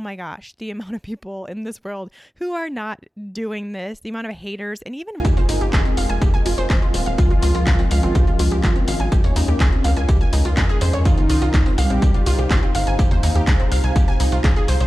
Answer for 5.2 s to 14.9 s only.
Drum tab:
HH |xxoxxxoxxxoxxxox|xxoxxxoxxxoxxxox|xxoxxxoxxxoxxxox|xxoxxxoxxxoxxxox|
TB |x-x-x-x-x-x-x-x-|x-x-x-x-x-x-x-x-|x-x-x-x-x-x-x-x-|x-x-x-x-x-x-x-x-|
CP |----x-------x---|----x-------x---|----x-------x---|----x-------x---|
SD |--o-o-------o---|----o-------o-o-|--o-o-------o---|----o-------o-o-|
BD |o---o---o---o---|o---o---o---o---|o---o---o---o---|o---o---o---o---|

HH |xxoxxxoxxxoxxxox|
TB |x-x-x-x-x-x-x-x-|
CP |----x-------x---|
SD |--o-o-------o---|
BD |o---o---o---o---|